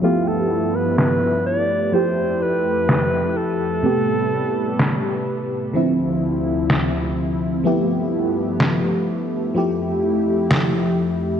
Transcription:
<<
  \new Staff \with { instrumentName = "Alto saxophone" } { \time 4/4 \key f \lydian \tempo 4 = 63 f'16 a'8 b'16 b'8 d''8 c''8 b'4 a'8~ | a'4. r2 r8 | r1 | }
  \new Staff \with { instrumentName = "FM electric piano" } { \time 4/4 \key f \lydian <f a b e' g'>2 <f a e' g'>2 | <c a b g'>2 <d f c' e'>2 | <f a b e' g'>2 <f a e' g'>2 | }
  \new Staff \with { instrumentName = "Analog synth pad" } { \time 4/4 \key f \lydian << { e'2 g'2 | b'2 e'2~ | e'2 g'2 | } \\ { <g, f a b>2 <f, e'>2 | <a, g>2 <d, c f>2 | <g, a b>2 <f, e'>2 | } >> }
  \new DrumStaff \with { instrumentName = "Drums" } \drummode { \time 4/4 r4 sn4 r4 sn4 | r4 sn4 r4 sn4 | r4 sn4 r4 sn4 | }
>>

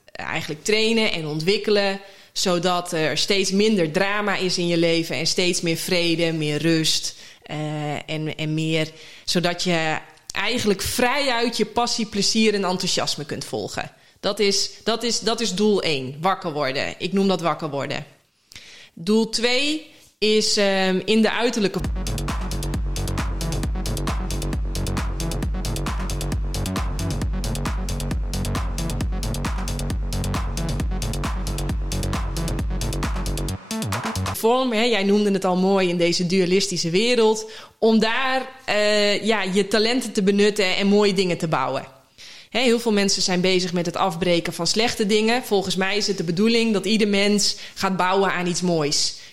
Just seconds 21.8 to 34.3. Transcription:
<<
  \new Staff \with { instrumentName = "Acid bass" } { \clef bass \time 4/4 \key fis \phrygian \tempo 4 = 134 fis,16 fis16 a,16 r16 a16 fis16 fis,16 r16 fis,16 r16 fis,16 fis,8 e,16 e16 g,16 | fis,16 fis16 a,16 r16 a16 fis16 fis,16 r16 fis,16 r16 fis,16 fis,8 e,16 e16 g,16 | fis,16 fis16 a,16 r16 a16 fis16 fis,16 r16 fis,16 r16 fis,16 fis,8 e,16 e16 g,16 | fis,16 fis16 a,16 r16 a16 fis16 fis,16 r16 fis,16 r16 fis,16 fis,8 e,16 e16 g,16 |
fis,16 fis16 a,16 r16 a16 fis16 fis,16 r16 fis,16 r16 fis,16 fis,8 e,16 e16 g,16 | fis,16 fis16 a,16 r16 a16 fis16 fis,16 r16 fis,16 r16 fis,16 fis,8 e,16 e16 g,16 | fis,16 fis16 a,16 r16 a16 fis16 fis,16 r16 fis,16 r16 a16 fis,16 b,16 a16 fis,16 fis,16 | }
  \new Staff \with { instrumentName = "Analog synth bass" } { \clef bass \time 4/4 \key fis \phrygian r16 fis,,16 fis,,16 fis,,16 r16 fis,,16 fis,,16 fis,,16 r16 fis,,16 fis,,16 fis,,16 r16 fis,,16 fis,,16 fis,,16 | r16 fis,,16 fis,,16 fis,,16 r16 fis,,16 fis,,16 fis,,16 r16 fis,,16 fis,,16 fis,,16 r16 fis,,16 fis,,16 fis,,16 | r16 fis,,16 fis,,16 fis,,16 r16 fis,,16 fis,,16 fis,,16 r16 fis,,16 fis,,16 fis,16 r16 g,,16 fis,16 fis,,16 | r16 fis,,16 fis,,16 fis,,16 r16 fis,,16 fis,,16 fis,,16 r16 fis,,16 fis,,16 fis,,16 r16 fis,,16 fis,,16 fis,,16 |
r16 fis,,16 fis,,16 fis,,16 r16 fis,,16 fis,,16 fis,,16 r16 fis,,16 fis,,16 fis,,16 r16 fis,,16 fis,,16 fis,,16 | r16 fis,,16 fis,,16 fis,,16 r16 fis,,16 fis,,16 fis,,16 r16 fis,,16 fis,,16 fis,,16 r16 fis,,16 fis,,16 fis,,16 | r16 fis,,16 fis,,16 fis,,16 r16 fis,,16 fis,,16 fis,,16 r2 | }
  \new DrumStaff \with { instrumentName = "Drums" } \drummode { \time 4/4 <hh bd>8 hho16 hh16 <hc hh bd>16 hc16 hho16 hh16 <hh bd>8 hho16 hh16 <hc hh bd>8 hho16 hho16 | <hh bd>8 hho16 hh16 <hc hh bd>8 hho16 hh16 <hh bd>8 hho16 hh16 <hc hh bd>8 hho16 hh16 | <hh bd>8 hho16 hh16 <hc hh bd>16 hc16 hho16 hh16 <hh bd>8 hho16 hh16 <hc hh bd>8 hho16 hho16 | <hh bd>8 hho16 hh16 <hc hh bd>8 hho16 hh16 <hh bd>8 hho16 hh16 <hc hh bd>8 hho16 hh16 |
<hh bd>8 hho16 hh16 <hc hh bd>16 hc16 hho16 hh16 <hh bd>8 hho16 hh16 <hc hh bd>8 hho16 hho16 | <hh bd>8 hho16 hh16 <hc hh bd>8 hho16 hh16 <hh bd>8 hho16 hh16 <hc hh bd>8 hho16 hh16 | <hh bd>8 hho16 hh16 <hc hh bd>16 hc16 hho16 hh16 hh8 hho16 hh16 <hc hh>16 hc16 hho16 <hc hho>16 | }
>>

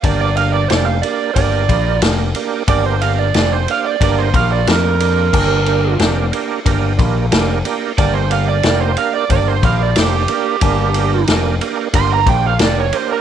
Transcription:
<<
  \new Staff \with { instrumentName = "Lead electric guitar" } { \time 4/4 \key g \minor \tempo 4 = 91 d''16 d''16 f''16 d''16 d''16 f''16 d''8 d''4 r4 | d''16 c''16 f''16 d''16 d''16 c''16 f''16 d''16 d''16 c''16 f''16 d''16 bes'4~ | bes'4 r2. | d''16 c''16 f''16 d''16 d''16 c''16 f''16 d''16 d''16 c''16 f''16 d''16 g'4~ |
g'4 r4 c'''16 bes''16 g''16 f''16 d''16 cis''16 c''16 bes'16 | }
  \new Staff \with { instrumentName = "Tonewheel organ" } { \time 4/4 \key g \minor <bes d' g' bes'>8 <bes d' g' bes'>8 <bes d' g' c''>8 <bes d' g' bes'>8 <bes d' g' bes'>8 <bes d' g' bes'>8 <bes d' g' bes'>8 <bes d' g' bes'>8 | <bes d' g' bes'>8 <bes d' g' bes'>8 <bes d' g' c''>8 <bes d' g' c''>8 <bes d' g' bes'>8 <bes d' g' bes'>8 <bes d' g' bes'>8 <bes d' g' bes'>8 | <bes d' g' bes'>8 <bes d' g' bes'>8 <bes d' g' bes'>8 <bes d' g' bes'>8 <bes d' g' bes'>8 <bes d' g' bes'>8 <bes d' g' bes'>8 <bes d' g' bes'>8 | <bes d' g' bes'>8 <bes d' g' bes'>8 <bes d' g' bes'>8 <bes d' g' bes'>8 <bes d' g' bes'>8 <bes d' g' bes'>8 <bes d' g' c''>8 <bes d' g' bes'>8 |
<bes d' g' bes'>8 <bes d' g' bes'>8 <bes d' g' bes'>8 <bes d' g' bes'>8 <bes d' g' bes'>8 <bes d' g' c''>8 <bes d' g' bes'>8 <bes d' g' bes'>8 | }
  \new Staff \with { instrumentName = "Picked electric bass" } { \clef bass \time 4/4 \key g \minor g,,4 f,,8 r8 g,,8 bes,,8 f,,8 r8 | g,,4 f,,8 r8 g,,8 bes,,8 f,4 | g,,4 f,,8 r8 g,,8 bes,,8 f,,8 r8 | g,,4 f,,8 r8 g,,8 bes,,8 f,,8 r8 |
g,,4 f,,8 r8 g,,8 bes,,8 f,,8 r8 | }
  \new DrumStaff \with { instrumentName = "Drums" } \drummode { \time 4/4 <bd cymr>8 cymr8 <cymr sn>8 cymr8 <bd cymr>8 <bd cymr>8 <cymr sn>8 cymr8 | <bd cymr>8 cymr8 <cymr sn>8 cymr8 <bd cymr>8 <bd cymr>8 <cymr sn>8 cymr8 | <cymc bd>8 cymr8 <cymr sn>8 cymr8 <bd cymr>8 <bd cymr>8 <cymr sn>8 cymr8 | <bd cymr>8 cymr8 <cymr sn>8 cymr8 <bd cymr>8 <bd cymr>8 <cymr sn>8 cymr8 |
<bd cymr>8 cymr8 <cymr sn>8 cymr8 <bd cymr>8 <bd cymr>8 <cymr sn>8 cymr8 | }
>>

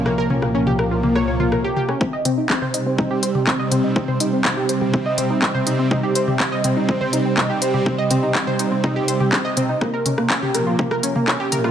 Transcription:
<<
  \new Staff \with { instrumentName = "Synth pluck" } { \time 4/4 \key c \phrygian \tempo 4 = 123 bes16 bes'16 des'16 bes16 des'16 g'16 bes'16 f'16 bes16 des''16 des''16 f'16 bes'16 g'16 g'16 des'16 | c'16 ees''16 c'16 ees'16 c'16 c''16 ees'16 c'16 ees'16 g'16 c''16 g'16 c'16 ees''16 c'16 ees'16 | c'16 c''16 ees'16 c'16 ees'16 g'16 c''16 g'16 c'16 ees''16 c'16 ees'16 c'16 c''16 ees'16 c'16 | ees'16 g'16 c''16 g'16 c'16 ees''16 c'16 ees'16 c'16 c''16 ees'16 c'16 ees'16 g'16 c''16 g'16 |
c'16 ees''16 c'16 ees'16 c'16 c''16 ees'16 c'16 ees'16 g'16 c''16 g'16 c'16 ees''16 c'16 ees'16 | bes16 bes'16 des'16 bes16 des'16 g'16 bes'16 f'16 bes16 bes'16 des'16 bes16 des'16 g'16 bes'16 f'16 | }
  \new Staff \with { instrumentName = "Analog synth pad" } { \clef bass \time 4/4 \key c \phrygian <c, bes, f bes>4. <c, bes, f bes>4. r4 | r4. <c g c'>4. <c g c'>4~ | <c g c'>4. <c g c'>4. <c g c'>4~ | <c g c'>4. <c g c'>4. <c g c'>4~ |
<c g c'>4. <c g c'>4. r4 | r4. <bes, f bes>8 r4. <bes, f bes>8 | }
  \new Staff \with { instrumentName = "Synth drone" } { \clef bass \time 4/4 \key c \phrygian c1 | c1~ | c1~ | c1~ |
c1~ | c1 | }
  \new DrumStaff \with { instrumentName = "Drums" } \drummode { \time 4/4 ss8 toml16 ss16 r16 toml16 ss8 toml16 ss8 toml16 ss8 toml16 ss16 | bd8 <hh toml>8 <hc bd>16 toml16 hh8 <bd toml>8 hh16 toml16 <hc bd>8 <hh toml>8 | bd16 toml16 hh8 <hc bd toml>8 hh16 toml16 bd8 <hh toml>8 <hc bd>16 toml16 hh8 | <bd toml>8 hh16 toml16 <hc bd>8 <hh toml>8 bd16 toml16 hh8 <hc bd toml>8 hh16 toml16 |
bd8 <hh toml>8 <hc bd>16 toml16 hh8 <bd toml>8 hh16 toml16 <hc bd>8 <hh toml>8 | <bd ss>8 <hh toml>16 ss16 <hc bd>16 toml16 <hh ss>8 <bd toml>16 ss16 hh16 toml16 <hc bd ss>8 <hh toml>16 ss16 | }
>>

